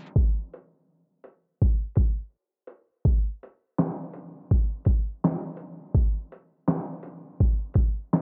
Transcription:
0.06 shaker
0.16 kick
0.54 closed hi-hat
1.24 closed hi-hat
1.62 kick
1.95 kick, closed hi-hat
2.67 closed hi-hat
3.05 kick
3.43 closed hi-hat
3.79 snare, clap
4.13 closed hi-hat
4.51 kick
4.85 kick, closed hi-hat
5.24 snare, clap
5.57 closed hi-hat
5.95 kick
6.32 closed hi-hat
6.68 snare, clap
7.03 closed hi-hat
7.40 kick
7.74 kick, closed hi-hat
8.13 snare, clap

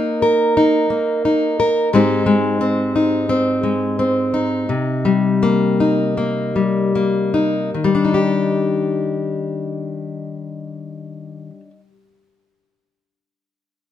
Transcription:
Already playing: A#3 D#4 A#4
0.22 A#4
0.57 D#4
0.90 A#3
1.25 D#4
1.60 A#4
1.93 G#2 G#3 C4 D#4 G4
2.26 G#3
2.61 C4
2.96 D#4
3.29 C4
3.63 G#3
3.99 C4
4.34 D#4
4.69 C3
5.05 G3
5.43 A#3
5.80 D#4
6.17 A#3
6.56 G3
6.95 A#3
7.34 D#4
7.74 D#3
7.84 G3
7.95 D4
8.05 D#4
8.14 G4

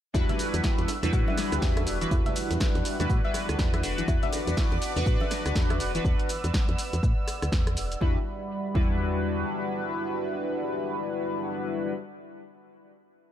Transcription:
0.14 E2 G3 D4 E4 F#4 B4 D5 F#5 E6, kick, closed hi-hat, shaker
0.29 E5, snare, closed hi-hat, low conga
0.39 closed hi-hat, open hi-hat, high bongo, shaker
0.54 E2, snare, closed hi-hat, high conga, shaker
0.64 E4, kick, snare, closed hi-hat, shaker
0.78 E2, snare, closed hi-hat
0.88 closed hi-hat, open hi-hat, high bongo, shaker
1.03 E2 G3 D4 E4 F#4 B4, closed hi-hat, low conga, shaker
1.13 A2 F#4, kick, closed hi-hat, shaker
1.28 E5, snare, high bongo, high conga
1.38 cross-stick, snare, closed hi-hat, open hi-hat, shaker
1.52 D2, cross-stick, snare, closed hi-hat, shaker
1.62 E2, kick, snare, open hi-hat, shaker
1.77 E5, cross-stick, closed hi-hat, high bongo, high conga
1.87 E1, closed hi-hat, open hi-hat, shaker
2.01 E3 G3 D4 E4 F#4 B4, snare, closed hi-hat, shaker
2.11 E2 E4 F#6, kick, closed hi-hat, high bongo, shaker
2.26 E5, snare, closed hi-hat, low conga
2.36 snare, closed hi-hat, open hi-hat, shaker
2.50 E2, snare, closed hi-hat, high conga, shaker
2.60 E4, kick, snare, closed hi-hat, high bongo, shaker
2.75 E2, snare, closed hi-hat
2.85 closed hi-hat, open hi-hat, shaker
3.00 E2 G3 D4 E4 F#4 B4, closed hi-hat, high bongo, low conga, shaker
3.10 A2 F#4, kick, closed hi-hat, shaker
3.24 G3 D4 E4 F#4 B4 E5
3.34 cross-stick, closed hi-hat, open hi-hat, high conga, shaker
3.49 D2, cross-stick, snare, closed hi-hat, high bongo, shaker
3.59 E2, kick, snare, closed hi-hat, shaker
3.73 E5, cross-stick, snare, closed hi-hat, high conga
3.83 E1 D4 F#4 B4, closed hi-hat, open hi-hat, high bongo, shaker
3.98 E3, closed hi-hat, high conga, shaker
4.08 E2 E4 B4 D5 D6, kick, closed hi-hat, shaker
4.23 E5, snare, closed hi-hat, low conga
4.32 closed hi-hat, open hi-hat, high bongo, shaker
4.47 E2, snare, closed hi-hat, high conga, shaker
4.57 E4, kick, snare, closed hi-hat, shaker
4.71 E2, snare, closed hi-hat, high bongo
4.82 closed hi-hat, open hi-hat, shaker
4.96 E2 D4 F#4 B4, closed hi-hat, low conga, shaker
5.06 A2 F#4, kick, closed hi-hat, shaker
5.20 E5, snare, high bongo, high conga
5.31 cross-stick, snare, closed hi-hat, open hi-hat, shaker
5.46 D2, cross-stick, snare, closed hi-hat, shaker
5.55 E2, kick, snare, open hi-hat, high bongo, shaker
5.70 E5, cross-stick, closed hi-hat, high conga
5.80 E1, closed hi-hat, open hi-hat, shaker
5.95 E3 D4 F#4 B4, snare, closed hi-hat, shaker
6.05 E2 E6, kick, shaker
6.20 closed hi-hat
6.29 open hi-hat, shaker
6.44 E2, closed hi-hat, shaker
6.54 kick, snare, shaker
6.69 E2, closed hi-hat
6.78 open hi-hat, shaker
6.93 E2, closed hi-hat, shaker
7.03 A2, kick, shaker
7.28 cross-stick, open hi-hat, shaker
7.42 D2, cross-stick, closed hi-hat, shaker
7.52 E2, kick, snare, shaker
7.67 cross-stick, closed hi-hat
7.77 E1, open hi-hat, shaker
7.92 closed hi-hat, shaker
8.01 E2 G3 D4 E4 F#4 B4 D5 E5 F#5 B5, kick
8.74 E2 G3 D4 E4 F#4 B4, kick

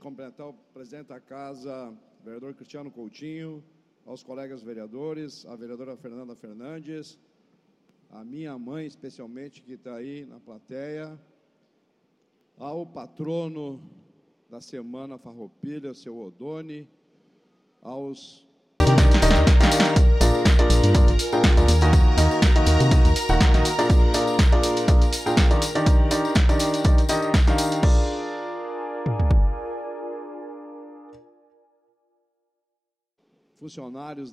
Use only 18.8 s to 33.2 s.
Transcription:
Already playing: D#3 D4 D#4 G4 A#4 D5 G5 A#5
18.87 C3 G4, closed hi-hat, tambourine
18.98 D#3 D4 D#4 G4 A#4 D5, kick, snare, closed hi-hat, tambourine
19.11 snare, closed hi-hat, tambourine
19.22 D#1 D#3 D4 D#4 G4 A#4 D#5, open hi-hat, tambourine
19.31 snare
19.36 D#2, tambourine
19.47 kick, snare, closed hi-hat, tambourine
19.60 D#3 D4 D#4 G4 A#4 F5, snare, closed hi-hat, tambourine
19.71 open hi-hat, tambourine
19.80 snare
19.85 closed hi-hat, tambourine
19.96 F4 A#4 A#5, kick, closed hi-hat, tambourine
20.21 A#1 A#2 D4 F4 G#4 A#4 D5, open hi-hat, tambourine
20.35 tambourine
20.45 kick, snare, closed hi-hat, tambourine
20.59 A#2 D4 F4 G#4 A#4 D5, closed hi-hat
20.70 A#1, open hi-hat, tambourine
20.80 G2 G#5, closed hi-hat, tambourine
20.94 A#2 D4 F4 G#4 A#4 D5, kick, closed hi-hat, tambourine
21.08 G#1, closed hi-hat, tambourine
21.19 open hi-hat, tambourine
21.32 A#2 D4 F4 G#4 A#4 G5, tambourine
21.44 kick, snare, closed hi-hat, tambourine
21.57 D2 A#2 D4 F4 G#4 A#4 D5, closed hi-hat, tambourine
21.68 D#2, open hi-hat, tambourine
21.81 D#3 A#3 D#4 F#4 A#4 D#5, closed hi-hat, tambourine
21.93 F#4, kick, closed hi-hat, tambourine
22.13 D#5
22.17 D#2 D#3 A#3 D#4 F#4 A#4 D#5, open hi-hat, tambourine
22.31 tambourine
22.42 kick, snare, closed hi-hat, tambourine
22.56 D#3 A#3 D#4 F#4 A#4 D#5, closed hi-hat
22.66 D#2, open hi-hat, tambourine
22.75 A#5
22.80 C3, closed hi-hat, tambourine
22.91 D#3 A#3 D#4 F#4 A#4 D#5, kick, closed hi-hat, tambourine
23.05 D#2, closed hi-hat, tambourine
23.16 open hi-hat, tambourine
23.29 D#1 D#3 A#3 D#4 F#4 A#4 F#5, tambourine
23.41 kick, snare, closed hi-hat, tambourine
23.54 A#1 D#3 A#3 D#4 F#4 A#4 D#5, snare, closed hi-hat, tambourine
23.65 open hi-hat, tambourine
23.79 A#2 D4 F4 G#4 A#4 D5, closed hi-hat, tambourine
23.90 F4, kick, closed hi-hat, tambourine
24.14 A#2 D4 F4 G#4 A#4 D5, open hi-hat, tambourine
24.27 tambourine
24.39 kick, snare, closed hi-hat, tambourine
24.49 A#2 D4 F4 G#4 A#4 D5, closed hi-hat
24.63 open hi-hat, tambourine
24.68 G#5
24.77 closed hi-hat, tambourine
24.88 A#2 D4 F4 G#4 A#4 D5, kick, closed hi-hat, tambourine
25.02 closed hi-hat, tambourine
25.13 open hi-hat, tambourine
25.26 A#2 D4 F4 G#4 A#4 G5, tambourine
25.37 kick, snare, closed hi-hat, tambourine
25.51 D#3 D4 F4 G#4 A#4 D5, closed hi-hat, tambourine
25.62 D#3, open hi-hat, tambourine
25.75 D#3 D4 D#4 G4 A#4 D5, closed hi-hat, tambourine
25.86 kick, closed hi-hat, tambourine
26.11 D#3 D4 D#4 G4 A#4 D5 G5, open hi-hat, tambourine
26.25 tambourine
26.35 kick, snare, closed hi-hat, tambourine
26.49 D#3 D4 D#4 G4 A#4 D5, closed hi-hat, tambourine
26.59 open hi-hat, tambourine
26.74 closed hi-hat, tambourine
26.84 D#3 D4 D#4 G4 A#4 D5, kick, closed hi-hat, tambourine
26.98 closed hi-hat, tambourine
27.09 D#3 D4 D#4 G4 A#4 D#5, open hi-hat, tambourine
27.22 tambourine
27.34 kick, snare, closed hi-hat, tambourine
27.47 D#3 D4 D#4 G4 A#4 F5, snare, closed hi-hat, tambourine
27.58 open hi-hat, tambourine
27.72 closed hi-hat, tambourine
27.83 D4 F4 G#4 A#4 D5, kick, crash
27.91 A#4
27.99 D5
28.06 G#5
29.06 mid tom
29.20 floor tom
29.31 kick

